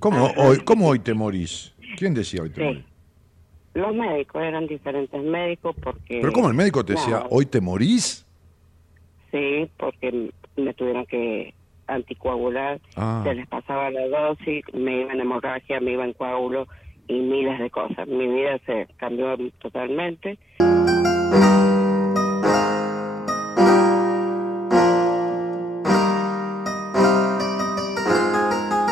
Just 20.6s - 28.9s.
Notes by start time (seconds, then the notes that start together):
Already playing: F2 F3 G#3 D4 D5 F5 G#5
20.87 G5
21.05 F5
21.32 G2 D#3
21.36 G3
21.42 D#4 G4 A#4
22.16 D#5
22.43 G#2 D#3 C4
22.49 D#4
22.54 F5
23.28 D#5
23.57 A#2 G3 A#3
23.66 D#4 G4 A#4
24.71 A#2 F3
24.76 A#3 D4
25.85 D#3 G3 A#3
25.91 D#4 A#4
26.66 D#5
26.95 C3 G3
26.99 C4 D#4
27.04 F5
27.40 D5
27.59 D#5
27.77 D5
27.97 A#4
28.06 G#2 G#3 C4
28.10 F4
28.15 C5
28.34 G#4
28.51 A#4
28.71 G#4
28.88 A#4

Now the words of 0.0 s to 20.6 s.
¿Cómo ajá. hoy, ¿Cómo hoy te morís? ¿Quién decía hoy te Sí. morís? Los médicos eran diferentes médicos porque... ¿Pero cómo el médico te decía hoy te morís? Sí, porque me tuvieron que anticoagular, Ah. se les pasaba la dosis, me iba en hemorragia, me iba en coágulo y miles de cosas. Mi vida se cambió totalmente,